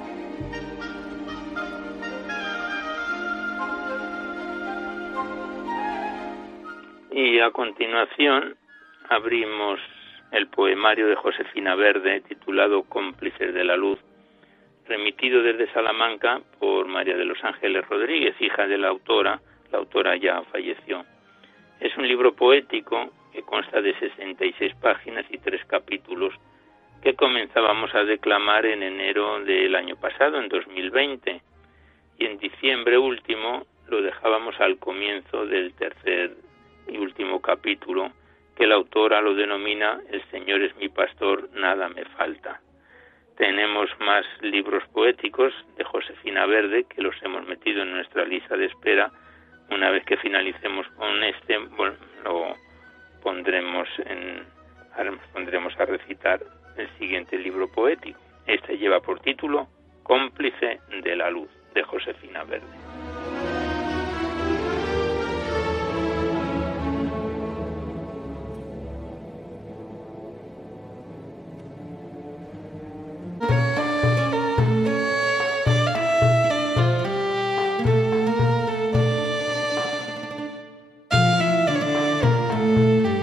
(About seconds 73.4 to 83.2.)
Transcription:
73.40 73.48 D4 medium
73.40 73.52 A#4 medium
73.49 73.76 C#4 medium
73.49 73.79 C#5 medium
73.49 darbuka dum medium
73.76 74.17 D4 medium
73.76 74.34 D5 medium
73.76 darbuka tek medium
74.03 darbuka dum medium
74.17 74.60 C#4 medium
74.17 darbuka ka soft
74.32 74.60 A#4 medium
74.58 74.86 A3 medium
74.58 74.87 A4 medium
74.58 darbuka dum loud
74.85 75.66 C#4 medium
74.85 75.67 C#5 loud
74.85 darbuka ka soft
75.40 darbuka tek medium
75.67 75.95 D4 medium
75.67 75.88 D5 medium
75.67 darbuka dum medium
75.86 75.96 F5 medium
75.95 76.43 E4 medium
75.95 76.52 E5 medium
75.95 darbuka tek medium
76.22 darbuka dum medium
76.36 darbuka ka soft
76.44 76.49 E4 medium
76.50 76.78 D4 medium
76.50 76.79 D5 medium
76.76 76.98 F3 medium
76.76 77.06 F4 medium
76.76 darbuka dum medium
76.99 77.05 F3 medium
77.03 77.78 G3 medium
77.03 77.85 G4 medium
77.03 darbuka ka soft
77.58 darbuka tek medium
77.79 77.86 A#3 medium
77.85 78.26 A3 medium
77.85 78.28 A4 medium
77.85 darbuka dum medium
78.12 darbuka tek medium
78.27 78.67 A#3 medium
78.27 78.70 A#4 medium
78.39 darbuka dum medium
78.53 darbuka ka soft
78.67 78.96 A3 medium
78.67 78.95 A4 medium
78.94 79.01 D4 medium
78.94 80.55 D5 medium
78.94 darbuka dum medium
79.02 79.10 D4 soft
79.11 79.16 D4 medium
79.17 79.24 D4 soft
79.22 79.32 D4 medium
79.22 darbuka ka soft
79.33 79.39 D4 soft
79.33 darbuka ka soft
79.41 79.46 D4 soft
79.48 79.54 D4 soft
79.48 darbuka ka soft
79.55 79.62 D4 soft
79.63 79.70 D4 soft
79.71 79.78 D4 soft
79.77 79.83 D4 soft
79.77 darbuka tek medium
79.85 79.91 D4 soft
79.90 79.99 D4 soft
79.90 darbuka ka soft
80.00 80.07 D4 soft
80.08 80.15 D4 soft
80.16 80.22 D4 soft
80.23 80.29 D4 soft
80.31 80.37 D4 medium
80.38 80.45 D4 soft
81.12 81.64 F3 medium
81.12 81.31 F4 medium
81.12 81.41 F5 loud
81.12 darbuka dum medium
81.32 81.39 F4 medium
81.40 81.67 E4 medium
81.40 81.69 E5 medium
81.40 darbuka ka soft
81.55 darbuka ka soft
81.67 81.82 D3 medium
81.67 81.80 D4 medium
81.67 81.76 D5 medium
81.67 darbuka ka soft
81.75 81.83 C#5 medium
81.81 82.20 D3 medium
81.81 82.23 D4 medium
81.81 82.24 D5 medium
81.95 darbuka tek medium
82.09 darbuka ka soft
82.23 82.50 A#2 medium
82.23 82.48 A#3 medium
82.23 82.52 A#4 medium
82.23 darbuka dum medium
82.36 darbuka ka soft
82.49 83.04 A2 medium
82.49 82.98 A3 medium
82.49 83.05 A4 medium
82.49 darbuka tek medium
82.76 darbuka dum medium
83.00 83.05 A3 medium
83.04 83.23 G2 medium
83.04 83.23 G3 medium
83.04 83.23 G4 medium
83.04 darbuka ka soft
83.18 darbuka ka soft

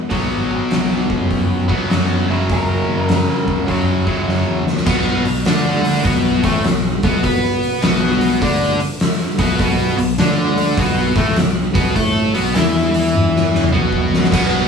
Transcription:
0.00 0.12 B3 medium
0.10 0.28 B1 medium
0.10 1.66 B2 medium
0.10 1.69 F#3 medium
0.10 1.67 B3 medium
0.10 kick medium
0.10 open hi-hat soft
0.30 0.47 G#1 medium
0.50 0.59 G#1 medium
0.71 1.06 B1 medium
0.71 snare loud
0.71 open hi-hat soft
1.10 kick medium
1.20 1.71 F#2 medium
1.31 kick medium
1.31 open hi-hat soft
1.68 1.79 B1 medium
1.68 1.87 B2 medium
1.68 1.90 F#3 medium
1.68 1.88 B3 medium
1.68 kick medium
1.88 2.25 F#2 medium
1.88 2.25 B2 medium
1.88 2.31 F#3 medium
1.88 2.27 B3 medium
1.88 snare loud
1.88 open hi-hat soft
2.28 2.82 F#1 medium
2.28 3.65 F#2 medium
2.28 3.67 C#3 medium
2.28 3.68 F#3 medium
2.49 3.66 A#4 medium
2.49 kick loud
2.49 open hi-hat soft
2.88 2.97 D#2 medium
2.98 3.25 F#1 medium
3.09 snare loud
3.09 open hi-hat soft
3.48 kick medium
3.66 4.04 F#2 medium
3.66 4.03 F#2 medium
3.66 4.05 C#3 medium
3.66 4.05 F#3 medium
3.66 kick medium
3.66 open hi-hat soft
4.06 4.65 F#2 medium
4.06 4.64 C#3 medium
4.06 4.64 F#3 medium
4.06 kick medium
4.28 4.45 F#2 medium
4.28 snare medium
4.47 4.65 E2 medium
4.67 4.75 D#2 medium
4.67 snare medium
4.76 4.85 C#2 medium
4.76 snare medium
4.86 5.23 B1 medium
4.86 5.24 B2 medium
4.86 5.24 B3 medium
4.86 kick loud
4.86 crash loud
5.25 5.45 B1 medium
5.25 5.42 B2 medium
5.25 open hi-hat medium
5.45 6.01 D2 medium
5.45 6.04 D3 medium
5.45 6.04 D4 loud
5.45 snare loud
5.45 open hi-hat medium
5.85 open hi-hat medium
6.04 6.41 B1 loud
6.04 6.42 B2 medium
6.04 6.42 B3 loud
6.04 kick loud
6.04 open hi-hat medium
6.25 snare soft
6.43 6.63 A1 loud
6.43 6.63 A2 medium
6.43 6.64 A3 loud
6.43 kick loud
6.43 open hi-hat medium
6.64 7.00 B1 medium
6.64 6.95 B2 medium
6.64 snare loud
6.64 open hi-hat medium
7.03 7.22 B1 medium
7.03 7.23 B2 medium
7.03 7.22 B3 loud
7.03 kick loud
7.03 open hi-hat medium
7.24 7.79 B2 loud
7.24 7.82 B3 medium
7.24 7.83 B4 loud
7.24 kick loud
7.24 open hi-hat medium
7.63 open hi-hat medium
7.82 8.37 B1 medium
7.82 8.41 B2 loud
7.82 8.41 B3 loud
7.82 snare loud
7.82 open hi-hat medium
8.21 open hi-hat medium
8.42 8.77 D2 loud
8.42 8.79 D3 loud
8.42 8.79 D4 loud
8.42 kick medium
8.42 open hi-hat medium
8.80 open hi-hat medium
9.00 snare loud
9.00 open hi-hat medium
9.38 9.58 B1 medium
9.38 9.58 B2 loud
9.38 9.59 B3 loud
9.38 kick loud
9.38 open hi-hat medium
9.59 9.95 B1 loud
9.59 9.97 B2 loud
9.59 9.97 B3 medium
9.59 kick loud
9.59 open hi-hat medium
9.97 10.16 B1 medium
9.97 10.14 B2 medium
9.97 open hi-hat medium
10.18 10.73 D2 medium
10.18 10.77 D3 loud
10.18 10.77 D4 loud
10.18 snare loud
10.18 open hi-hat medium
10.58 open hi-hat medium
10.77 11.13 B1 loud
10.77 11.15 B2 medium
10.77 11.16 B3 loud
10.77 kick medium
10.77 open hi-hat medium
10.97 snare soft
11.15 11.35 A1 loud
11.15 11.36 A2 medium
11.15 11.37 A3 loud
11.15 kick loud
11.15 open hi-hat medium
11.36 11.73 B1 medium
11.36 11.68 B2 medium
11.36 snare loud
11.36 open hi-hat medium
11.75 11.94 B1 medium
11.75 11.95 B2 loud
11.75 11.95 B3 loud
11.75 kick loud
11.75 open hi-hat medium
11.95 12.31 A2 medium
11.95 12.33 A3 medium
11.95 12.33 A4 medium
11.95 kick medium
11.95 open hi-hat medium
12.34 12.54 B1 medium
12.34 12.54 B2 medium
12.34 12.54 B3 loud
12.34 open hi-hat medium
12.55 13.69 E2 medium
12.55 13.72 E3 medium
12.55 13.72 E4 loud
12.55 snare loud
12.55 open hi-hat medium
12.94 open hi-hat medium
13.15 high tom medium
13.36 snare medium
13.55 snare medium
13.64 mid tom medium
13.72 14.27 B1 medium
13.72 14.30 B2 medium
13.72 14.31 B3 loud
13.72 mid tom medium
13.92 kick medium
14.14 snare loud
14.24 snare medium
14.31 14.67 B1 medium
14.31 14.68 B2 medium
14.31 14.68 B3 loud
14.31 kick loud
14.31 crash loud
14.31 crash medium

